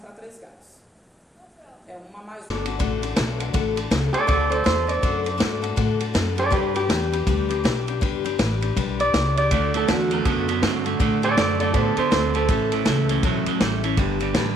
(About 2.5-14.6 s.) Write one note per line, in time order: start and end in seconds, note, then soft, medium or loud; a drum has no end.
2.50 2.79 G1 medium
2.50 2.66 A3 medium
2.50 2.66 D4 medium
2.50 2.65 F#4 medium
2.50 2.64 A4 medium
2.50 3.00 D5 medium
2.65 2.79 D4 soft
2.65 2.79 F#4 medium
2.65 2.80 A4 medium
2.65 ride medium
2.79 3.16 A1 medium
2.79 3.03 D3 medium
2.79 3.03 A3 medium
2.79 3.03 D4 loud
2.79 3.02 F#4 medium
2.79 3.01 A4 loud
2.79 kick loud
2.79 ride medium
3.02 3.15 D4 medium
3.02 3.16 F#4 medium
3.02 3.17 A4 medium
3.02 ride medium
3.16 3.53 B1 loud
3.16 3.39 A3 medium
3.16 3.40 D4 medium
3.16 3.40 F#4 medium
3.16 3.39 A4 medium
3.16 snare loud
3.16 ride medium
3.40 3.53 D4 soft
3.40 3.53 F#4 medium
3.40 3.54 A4 medium
3.40 ride medium
3.53 3.90 A1 medium
3.53 3.77 D3 medium
3.53 3.77 A3 medium
3.53 3.77 D4 loud
3.53 3.76 F#4 loud
3.53 3.75 A4 medium
3.53 kick loud
3.53 ride medium
3.76 3.90 D4 soft
3.76 3.91 F#4 medium
3.76 3.91 A4 medium
3.76 ride medium
3.91 4.13 C#2 loud
3.91 4.14 A3 medium
3.91 4.13 D4 medium
3.91 4.12 F#4 medium
3.91 4.11 A4 medium
3.91 snare loud
3.91 ride medium
4.13 4.27 D4 soft
4.13 4.27 F#4 soft
4.13 4.28 A4 medium
4.13 4.27 D5 loud
4.13 muted upright bass stroke soft
4.13 ride medium
4.27 4.65 D2 medium
4.27 4.51 D3 medium
4.27 4.51 A3 medium
4.27 4.51 D4 medium
4.27 4.49 F#4 medium
4.27 4.48 A4 medium
4.27 4.51 D5 loud
4.27 kick loud
4.27 ride medium
4.50 4.64 D4 soft
4.50 4.64 F#4 medium
4.50 4.65 A4 medium
4.50 4.65 C5 medium
4.50 ride medium
4.64 5.02 E2 loud
4.64 4.88 A3 medium
4.64 4.87 D4 medium
4.64 4.86 F#4 medium
4.64 4.86 A4 medium
4.64 4.88 C5 medium
4.64 snare loud
4.64 ride medium
4.87 5.02 D4 soft
4.87 5.03 F#4 soft
4.87 5.02 A4 medium
4.87 5.97 D5 loud
4.87 ride medium
5.02 5.39 F#2 medium
5.02 5.26 D3 medium
5.02 5.26 A3 medium
5.02 5.25 D4 medium
5.02 5.25 F#4 medium
5.02 5.23 A4 medium
5.02 kick loud
5.02 ride medium
5.24 5.37 D4 soft
5.24 5.38 F#4 soft
5.24 5.39 A4 medium
5.24 ride medium
5.38 5.76 G#2 medium
5.38 5.62 A3 medium
5.38 5.62 D4 medium
5.38 5.62 F#4 medium
5.38 5.61 A4 medium
5.38 snare loud
5.38 ride medium
5.62 5.76 D4 soft
5.62 5.76 F#4 medium
5.62 5.77 A4 medium
5.62 ride medium
5.76 6.14 A2 medium
5.76 6.00 D3 medium
5.76 6.01 A3 loud
5.76 6.00 D4 medium
5.76 6.00 F#4 loud
5.76 5.98 A4 loud
5.76 kick loud
5.76 ride medium
6.00 6.13 D4 medium
6.00 6.14 F#4 medium
6.00 6.15 A4 medium
6.00 ride medium
6.14 6.51 F#2 loud
6.14 6.37 A3 medium
6.14 6.37 D4 medium
6.14 6.36 F#4 medium
6.14 6.34 A4 medium
6.14 snare loud
6.14 ride loud
6.35 6.50 D4 soft
6.35 6.51 F#4 medium
6.35 6.51 A4 medium
6.35 ride medium
6.40 6.53 D5 loud
6.51 6.89 G2 medium
6.51 6.75 G3 medium
6.51 6.75 D4 medium
6.51 6.74 G4 medium
6.51 6.73 B4 medium
6.51 kick loud
6.51 ride medium
6.74 6.89 D4 soft
6.74 6.89 G4 soft
6.74 6.89 B4 medium
6.74 ride medium
6.89 7.26 E2 medium
6.89 7.13 G3 medium
6.89 7.13 D4 medium
6.89 7.12 G4 medium
6.89 7.11 B4 medium
6.89 snare loud
6.89 ride medium
7.12 7.27 D4 soft
7.12 7.27 G4 soft
7.12 7.27 B4 medium
7.12 ride medium
7.27 7.63 D2 medium
7.27 7.50 G3 loud
7.27 7.50 D4 medium
7.27 7.49 G4 loud
7.27 7.47 B4 loud
7.27 kick loud
7.27 ride medium
7.49 7.63 D4 medium
7.49 7.64 G4 medium
7.49 7.64 B4 medium
7.49 ride medium
7.64 8.01 B1 loud
7.64 7.87 G3 medium
7.64 7.88 D4 medium
7.64 7.87 G4 medium
7.64 7.86 B4 medium
7.64 snare loud
7.64 ride medium
7.87 8.00 D4 soft
7.87 8.01 G4 medium
7.87 8.01 B4 medium
7.87 ride medium
8.01 8.38 G1 medium
8.01 8.25 G3 medium
8.01 8.24 D4 medium
8.01 8.24 G4 medium
8.01 8.23 B4 loud
8.01 kick loud
8.01 ride medium
8.24 8.38 D4 soft
8.24 8.39 G4 medium
8.24 8.39 B4 medium
8.24 ride medium
8.39 8.75 A1 medium
8.39 8.62 G3 medium
8.39 8.62 D4 medium
8.39 8.61 G4 medium
8.39 8.60 B4 medium
8.39 snare loud
8.39 ride medium
8.61 8.76 D4 soft
8.61 8.77 G4 medium
8.61 8.76 B4 medium
8.61 ride medium
8.76 9.13 B1 medium
8.76 9.00 G3 loud
8.76 9.00 D4 loud
8.76 8.99 G4 medium
8.76 8.98 B4 loud
8.76 kick loud
8.76 ride medium
8.99 9.14 D4 soft
8.99 9.14 G4 medium
8.99 9.14 B4 medium
8.99 9.36 D5 loud
8.99 ride medium
9.14 9.50 C#2 loud
9.14 9.37 G3 medium
9.14 9.37 D4 medium
9.14 9.38 G4 medium
9.14 9.37 B4 medium
9.14 snare loud
9.14 ride medium
9.37 9.51 D4 soft
9.37 9.52 G4 soft
9.37 9.52 B4 medium
9.37 9.74 D5 medium
9.37 ride medium
9.51 9.87 D2 medium
9.51 9.74 D3 medium
9.51 9.72 D3 medium
9.51 9.74 A3 medium
9.51 9.72 A3 loud
9.51 9.74 D4 medium
9.51 9.75 F#4 medium
9.51 9.73 A4 medium
9.51 kick loud
9.51 ride medium
9.74 9.87 D3 medium
9.74 9.87 A3 medium
9.74 9.87 D4 soft
9.74 9.88 F#4 soft
9.74 9.88 A4 medium
9.74 ride medium
9.88 10.25 E2 medium
9.88 10.09 D3 medium
9.88 10.11 A3 medium
9.88 10.09 A3 medium
9.88 10.11 D4 medium
9.88 10.10 F#4 medium
9.88 10.09 A4 medium
9.88 snare loud
9.88 ride medium
10.10 10.24 D3 medium
10.10 10.25 A3 medium
10.10 10.25 D4 soft
10.10 10.25 F#4 soft
10.10 10.25 A4 medium
10.10 ride medium
10.25 10.62 F#2 medium
10.25 10.48 D3 medium
10.25 10.46 D3 medium
10.25 10.49 A3 medium
10.25 10.47 B3 loud
10.25 10.49 D4 medium
10.25 10.48 F#4 medium
10.25 10.47 A4 medium
10.25 kick loud
10.25 ride medium
10.48 10.62 D3 medium
10.48 10.62 B3 medium
10.48 10.62 D4 soft
10.48 10.62 F#4 medium
10.48 10.63 A4 medium
10.48 ride medium
10.62 10.99 G2 loud
10.62 10.84 D3 medium
10.62 10.86 A3 medium
10.62 10.84 C4 loud
10.62 10.86 D4 medium
10.62 10.84 F#4 medium
10.62 10.83 A4 medium
10.62 snare loud
10.62 ride medium
10.84 10.99 D3 medium
10.84 10.99 A3 medium
10.84 10.99 D4 soft
10.84 11.00 F#4 medium
10.84 11.00 A4 medium
10.84 ride medium
10.99 11.36 A2 medium
10.99 11.23 D3 medium
10.99 11.21 D3 medium
10.99 11.23 A3 medium
10.99 11.21 A3 medium
10.99 11.23 D4 loud
10.99 11.22 F#4 medium
10.99 11.21 A4 loud
10.99 kick loud
10.99 ride medium
11.22 11.37 D3 medium
11.22 11.37 A3 medium
11.22 11.36 D4 soft
11.22 11.37 F#4 soft
11.22 11.37 A4 medium
11.22 11.37 D5 loud
11.22 ride medium
11.37 11.73 F#2 medium
11.37 11.58 D3 medium
11.37 11.60 A3 medium
11.37 11.59 A3 medium
11.37 11.60 D4 medium
11.37 11.60 F#4 medium
11.37 11.59 A4 medium
11.37 11.59 D5 medium
11.37 snare loud
11.37 ride medium
11.60 11.73 D3 medium
11.60 11.74 A3 medium
11.60 11.73 D4 soft
11.60 11.74 F#4 soft
11.60 11.74 A4 soft
11.60 11.75 D5 medium
11.60 ride medium
11.74 11.96 A2 medium
11.74 11.97 D3 medium
11.74 11.95 D3 medium
11.74 11.97 A3 medium
11.74 11.95 B3 medium
11.74 11.97 D4 medium
11.74 11.97 F#4 medium
11.74 11.96 A4 medium
11.74 11.97 C5 medium
11.74 kick loud
11.74 ride medium
11.97 12.10 D3 medium
11.97 12.11 B3 medium
11.97 12.10 D4 soft
11.97 12.12 F#4 soft
11.97 12.12 A4 medium
11.97 12.12 C5 medium
11.97 muted upright bass stroke soft
11.97 ride medium
12.11 12.48 D2 loud
12.11 12.32 D3 medium
12.11 12.34 A3 medium
12.11 12.33 C4 loud
12.11 12.35 D4 medium
12.11 12.34 F#4 medium
12.11 12.33 A4 medium
12.11 12.35 C5 medium
12.11 snare loud
12.11 ride medium
12.34 12.48 D3 medium
12.34 12.48 A3 medium
12.34 12.49 D4 soft
12.34 12.49 F#4 soft
12.34 12.49 A4 medium
12.34 ride medium
12.48 12.85 A1 medium
12.48 12.72 A2 medium
12.48 12.70 A2 medium
12.48 12.72 E3 medium
12.48 12.70 E3 medium
12.48 12.72 A3 medium
12.48 12.72 C#4 medium
12.48 12.72 E4 medium
12.48 12.70 A4 medium
12.48 kick loud
12.48 ride medium
12.72 12.86 A2 medium
12.72 12.86 E3 medium
12.72 12.84 A3 soft
12.72 12.85 C#4 soft
12.72 12.85 E4 soft
12.72 12.86 A4 soft
12.72 ride medium
12.85 13.22 C#2 medium
12.85 13.08 A2 medium
12.85 13.07 E3 loud
12.85 13.09 A3 medium
12.85 13.09 C#4 medium
12.85 13.09 E4 medium
12.85 13.08 A4 medium
12.85 snare loud
12.85 ride medium
13.09 13.23 A2 medium
13.09 13.23 E3 medium
13.09 13.23 A3 medium
13.09 13.23 C#4 medium
13.09 13.24 E4 medium
13.09 13.23 A4 medium
13.09 ride medium
13.23 13.44 B1 medium
13.23 13.46 A2 medium
13.23 13.45 A2 medium
13.23 13.47 E3 medium
13.23 13.45 F#3 medium
13.23 13.46 A3 medium
13.23 13.47 C#4 medium
13.23 13.47 E4 medium
13.23 13.46 A4 loud
13.23 kick loud
13.23 ride medium
13.46 13.60 A2 medium
13.46 13.60 F#3 medium
13.46 13.60 A3 medium
13.46 13.61 C#4 medium
13.46 13.61 E4 medium
13.46 13.61 A4 medium
13.46 muted upright bass stroke soft
13.46 ride medium
13.60 13.97 A1 loud
13.60 13.81 A2 medium
13.60 13.82 G3 medium
13.60 13.84 A3 medium
13.60 13.83 C#4 medium
13.60 13.83 E4 medium
13.60 13.82 A4 medium
13.60 snare loud
13.60 ride medium
13.83 13.97 A2 medium
13.83 13.97 E3 medium
13.83 13.97 A3 medium
13.83 13.98 C#4 medium
13.83 13.98 E4 medium
13.83 13.98 A4 medium
13.83 ride medium
13.97 14.34 G1 medium
13.97 14.19 G2 medium
13.97 14.19 D3 medium
13.97 14.20 G3 medium
13.97 14.21 D4 medium
13.97 14.20 G4 loud
13.97 14.19 B4 loud
13.97 kick loud
13.97 ride medium
14.20 14.34 G2 medium
14.20 14.34 D3 medium
14.20 14.35 D4 soft
14.20 14.35 G4 medium
14.20 14.34 B4 medium
14.20 ride medium
14.34 14.55 A1 loud
14.34 14.55 G2 medium
14.34 14.55 D3 medium
14.34 14.55 G3 medium
14.34 14.55 D4 medium
14.34 14.55 G4 medium
14.34 14.55 B4 medium
14.34 snare loud
14.34 ride medium